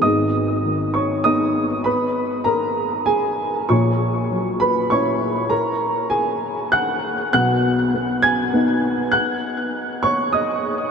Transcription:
<<
  \new Staff \with { instrumentName = "Upright piano" } { \time 3/4 \key gis \minor \tempo 4 = 100 <dis'' dis'''>4. <cis'' cis'''>8 <dis'' dis'''>4 | <b' b''>4 <ais' ais''>4 <gis' gis''>4 | <cis'' cis'''>4. <b' b''>8 <cis'' cis'''>4 | <ais' ais''>4 <gis' gis''>4 <fis'' fis'''>4 |
<fis'' fis'''>4. <gis'' gis'''>4. | <fis'' fis'''>4. <cis'' cis'''>8 <dis'' dis'''>8 r8 | }
  \new Staff \with { instrumentName = "Upright piano" } { \clef bass \time 3/4 \key gis \minor <gis,, gis,>4 dis4 <b dis'>4~ | <b dis'>2. | <ais,, ais,>4 fis4 <cis' e'>4~ | <cis' e'>2. |
<b,, b,>4 b4 <b dis'>4~ | <b dis'>2. | }
>>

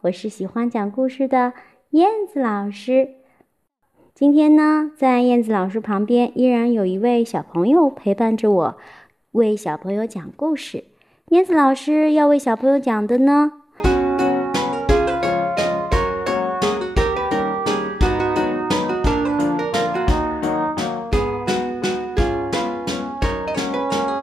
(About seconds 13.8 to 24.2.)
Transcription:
<<
  \new Staff \with { instrumentName = "Hollow-body jazz guitar" } { \time 3/4 \key ees \minor \tempo 4 = 173 << { fis'4 fis'4 b'8 bes'8 | aes'8 ces''8 des''4 ees''4 | des''4 des''4 aes'8 ges'8 | bes'8 ces''8 bes'4 aes'4 |
ges'8 ges'8 ges'4 ces''8 ges'8 | bes'8 ces''4 bes'8 bes'16 r16 ges'8~ | ges'2 r4 | \key gis \minor gis'4 fis'4 fis'4 |
gis'4 b'4. r8 | cis''8. dis''16 cis''8 b'8 ais'8 gis'8 | } \\ { cis'4. r4. | f'4. r4. | bes'4. r4. | g'4. r4. |
ces'4. r4. | d'4. r4 bes8~ | bes2 r4 | b4. r4. |
eis'4 eis'4. r8 | ais'4. r4. | } >> }
  \new Staff \with { instrumentName = "Accordion" } { \time 3/4 \key ees \minor cis'2. | f'2. | ges'2~ ges'8 r8 | g'2. |
ees'2. | d'2 f'4 | ees'4 ees'4 bes4 | \key gis \minor b2. |
cis'2 cis'4 | dis'4 cis'2 | }
  \new Staff \with { instrumentName = "Upright piano" } { \time 3/4 \key ees \minor b,4 <cis fis b cis' fis'>8 r8 <cis fis b cis' fis'>8 r8 | des4 <des f aes des' f'>8 r8 <des f aes des' f'>8 r8 | ges,4 <ges aes bes des' ges'>8 r8 <ges aes bes des' ges'>8 r8 | ees,4 <ees g bes des' ees'>8 r8 <ees g bes des' ees'>8 r8 |
aes,4 <ees ges aes ces' ees'>8 r8 <ees ges aes ces' ees'>8 r8 | bes,4 <d f bes d' f'>8 r8 <d f bes d' f'>8 r8 | ees,4 <ees ges bes ees' ges'>8 r8 <ees ges bes ees' ges'>8 r8 | \key gis \minor gis,4 <gis b dis' fis'>8 r8 <gis b dis' fis'>8 r8 |
gis,4 <gis b cis' eis'>8 r8 <gis b cis' eis'>8 r8 | fis,4 <gis ais cis' fis'>8 r8 <gis ais cis' fis'>8 r8 | }
  \new DrumStaff \with { instrumentName = "Drums" } \drummode { \time 3/4 <hh bd>4 hh4 <hh sn>4 | <hh bd>4 hh4 <hh sn>4 | <hh bd>4 hh4 <hh sn>4 | <hh bd>4 hh4 <hh sn>4 |
<hh bd>4 hh4 <hh sn>4 | <hh bd>4 hh4 <hh sn>4 | <hh bd>4 hh4 <hh sn>4 | <hh bd>4 <hh sn>4 <hh sn>4 |
<hh bd>4 <hh sn>4 <hh sn>4 | <hh bd>4 <hh sn>4 <hh sn>4 | }
>>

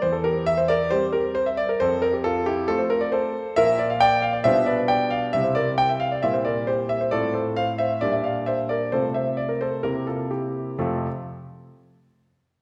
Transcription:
<<
  \new Staff \with { instrumentName = "Grand piano" } { \time 4/4 \key f \major \tempo 4 = 135 c''16 a'16 <g' bes'>8 e''16 c''16 <bes' d''>8 <g' c''>8 <g' bes'>8 c''16 e''16 d''16 bes'16 | <a' c''>8 bes'16 g'16 <f' a'>8 <e' g'>8 a'16 c''16 bes'16 d''16 <a' c''>4 | <bes' e''>8 d''16 f''16 <d'' g''>8 f''16 d''16 <c'' e''>8 <b' d''>8 <d'' g''>8 <d'' f''>8 | e''16 c''16 <bes' d''>8 g''16 e''16 f''16 d''16 e''16 c''16 <bes' d''>8 <g' c''>8 e''16 c''16 |
<a' d''>8 <a' c''>8 <c'' f''>8 <c'' e''>8 d''16 e''16 <d'' f''>8 <c'' e''>8 <bes' d''>8 | <a' c''>8 <c'' e''>8 d''16 bes'16 <a' c''>8 <g' bes'>8 <f' a'>8 <e' g'>4 | <f, c a c' f' a'>8 r2. r8 | }
  \new Staff \with { instrumentName = "Grand piano" } { \time 4/4 \key f \major e,2 <g c'>2 | f,2 <a c' f'>2 | <bes, f bes f'>2 <b, g d' f'>2 | <c g c' e'>2 <bes, g c' e'>2 |
<a, a c' f'>2 <bes, g d' g'>2 | <c a c' f'>2 <c bes c' e'>2 | r1 | }
>>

